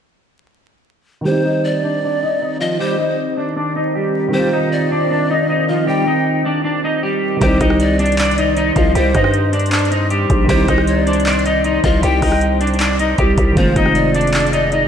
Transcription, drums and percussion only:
7.41 kick, closed hi-hat
7.61 kick, cross-stick, closed hi-hat
7.70 cross-stick
7.80 closed hi-hat
7.99 closed hi-hat
8.06 closed hi-hat
8.12 closed hi-hat
8.18 clap, closed hi-hat
8.25 closed hi-hat
8.31 closed hi-hat
8.38 closed hi-hat
8.57 closed hi-hat
8.76 kick, closed hi-hat
8.95 closed hi-hat
9.15 kick, cross-stick, closed hi-hat
9.24 cross-stick
9.34 closed hi-hat
9.53 closed hi-hat
9.59 closed hi-hat
9.66 closed hi-hat
9.72 clap, closed hi-hat
9.79 closed hi-hat
9.85 closed hi-hat
9.92 closed hi-hat
10.10 closed hi-hat
10.30 kick, closed hi-hat
10.49 kick, closed hi-hat
10.68 kick, cross-stick, closed hi-hat
10.78 cross-stick
10.87 closed hi-hat
11.07 closed hi-hat
11.13 closed hi-hat
11.20 closed hi-hat
11.26 clap, closed hi-hat
11.33 closed hi-hat
11.39 closed hi-hat
11.46 closed hi-hat
11.64 closed hi-hat
11.84 kick, closed hi-hat
12.03 closed hi-hat
12.22 kick, cross-stick, open hi-hat
12.32 cross-stick
12.41 closed hi-hat
12.61 closed hi-hat
12.67 closed hi-hat
12.74 closed hi-hat
12.80 clap, closed hi-hat
12.99 closed hi-hat
13.18 kick, closed hi-hat
13.38 kick, closed hi-hat
13.57 kick, closed hi-hat
13.76 kick, cross-stick, closed hi-hat
13.86 cross-stick
13.95 closed hi-hat
14.15 closed hi-hat
14.21 closed hi-hat
14.27 closed hi-hat
14.34 clap, closed hi-hat
14.40 closed hi-hat
14.47 closed hi-hat
14.53 closed hi-hat
14.72 closed hi-hat

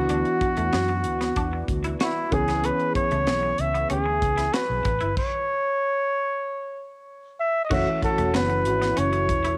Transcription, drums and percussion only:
0.09 closed hi-hat
0.25 closed hi-hat
0.41 kick, closed hi-hat
0.57 closed hi-hat
0.73 snare, closed hi-hat
0.88 closed hi-hat
1.04 closed hi-hat
1.21 snare, closed hi-hat
1.36 kick, closed hi-hat
1.68 kick, closed hi-hat
1.84 closed hi-hat
2.00 snare, closed hi-hat
2.32 kick, closed hi-hat
2.48 snare, closed hi-hat
2.64 closed hi-hat
2.80 closed hi-hat
2.95 kick, closed hi-hat
3.11 closed hi-hat
3.27 snare, closed hi-hat
3.58 closed hi-hat
3.75 closed hi-hat
3.90 closed hi-hat
4.22 kick, closed hi-hat
4.38 snare, closed hi-hat
4.54 snare, closed hi-hat
4.85 kick, closed hi-hat
5.01 closed hi-hat
5.17 kick, crash
7.71 kick, crash
8.02 kick, closed hi-hat
8.18 closed hi-hat
8.34 snare, closed hi-hat
8.50 closed hi-hat
8.65 closed hi-hat
8.82 snare, closed hi-hat
8.97 closed hi-hat
9.13 closed hi-hat
9.29 kick, closed hi-hat
9.44 closed hi-hat

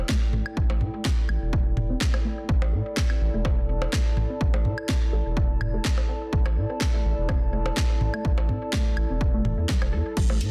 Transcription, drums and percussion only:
0.09 kick, snare
0.33 mid tom
0.46 claves
0.57 kick
0.70 percussion blips
0.81 mid tom
1.05 kick, snare
1.29 claves
1.53 kick
1.77 mid tom
2.01 kick, snare
2.14 percussion blips, claves
2.49 kick
2.62 percussion blips
2.97 kick, snare
3.10 claves
3.45 kick, percussion blips
3.82 percussion blips
3.93 kick, snare, claves
4.17 mid tom
4.41 kick
4.54 percussion blips
4.65 mid tom
4.78 claves
4.89 kick, snare
5.37 kick
5.61 mid tom, claves
5.85 kick, snare
5.98 percussion blips
6.33 kick
6.46 percussion blips, claves
6.81 kick, snare
7.29 kick, percussion blips, claves
7.66 percussion blips
7.77 kick, snare
8.01 mid tom
8.14 claves
8.25 kick
8.38 percussion blips
8.49 mid tom
8.73 kick, snare
8.97 claves
9.21 kick
9.45 mid tom
9.69 kick, snare
9.82 percussion blips, claves
10.17 kick, crash
10.30 percussion blips
10.41 open hi-hat

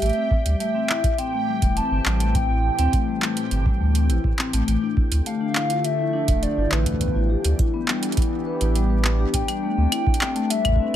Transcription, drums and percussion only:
0.02 closed hi-hat
0.06 closed hi-hat
0.09 closed hi-hat
0.13 closed hi-hat
0.31 kick
0.46 closed hi-hat
0.60 closed hi-hat
0.89 clap
1.04 kick, closed hi-hat
1.18 closed hi-hat
1.62 kick, closed hi-hat
1.77 closed hi-hat
2.06 clap
2.20 closed hi-hat
2.35 kick, closed hi-hat
2.79 closed hi-hat
2.93 kick, closed hi-hat
3.22 clap
3.37 closed hi-hat
3.51 closed hi-hat
3.66 kick
3.95 closed hi-hat
4.10 closed hi-hat
4.24 kick
4.39 clap
4.53 closed hi-hat
4.68 closed hi-hat
4.97 kick
5.12 closed hi-hat
5.26 closed hi-hat
5.55 clap
5.70 closed hi-hat
5.84 closed hi-hat
6.28 kick, closed hi-hat
6.43 closed hi-hat
6.72 clap
6.86 kick, closed hi-hat
6.94 kick
7.01 kick, closed hi-hat
7.08 kick
7.45 closed hi-hat
7.59 kick, closed hi-hat
7.88 clap
8.03 closed hi-hat
8.12 closed hi-hat
8.17 kick, closed hi-hat
8.22 closed hi-hat
8.61 closed hi-hat
8.75 closed hi-hat
9.05 clap
9.34 kick, closed hi-hat
9.48 closed hi-hat, claves
9.92 closed hi-hat, claves
10.07 kick
10.14 closed hi-hat
10.21 clap, claves
10.36 closed hi-hat
10.50 closed hi-hat
10.65 kick, closed hi-hat, claves
10.69 kick
10.72 kick
10.76 kick

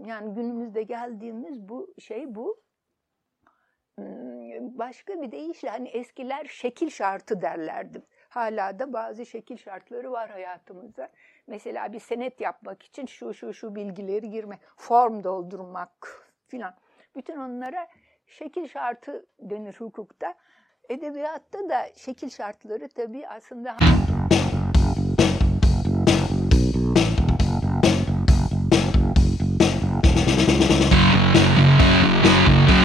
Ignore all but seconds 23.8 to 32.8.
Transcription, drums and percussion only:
23.87 kick, open hi-hat
24.31 snare, open hi-hat
24.75 kick, open hi-hat
25.19 snare, open hi-hat
25.41 kick
25.63 kick, open hi-hat
26.07 snare, open hi-hat
26.51 kick, open hi-hat
26.96 snare, open hi-hat
27.18 kick
27.29 kick
27.39 kick, open hi-hat
27.83 snare, open hi-hat
28.28 kick, open hi-hat
28.72 snare, open hi-hat
28.94 kick
29.16 kick, open hi-hat
29.60 snare, open hi-hat
30.03 kick, snare
30.15 snare
30.27 snare
30.37 snare
30.48 snare
30.60 snare
30.69 snare
30.80 snare
30.91 kick, open hi-hat
31.34 snare, open hi-hat
31.80 kick, open hi-hat
32.24 snare, open hi-hat
32.46 kick
32.68 kick, open hi-hat

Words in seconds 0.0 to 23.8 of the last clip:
Yani günümüzde geldiğimiz bu şey bu. Hmm, başka bir deyişle hani eskiler şekil şartı derlerdi. hala da bazı şekil şartları var hayatımızda. Mesela bir senet yapmak için şu şu şu bilgileri girmek, form doldurmak filan. Bütün onlara şekil şartı denir hukukta. Edebiyatta da şekil şartları tabii aslında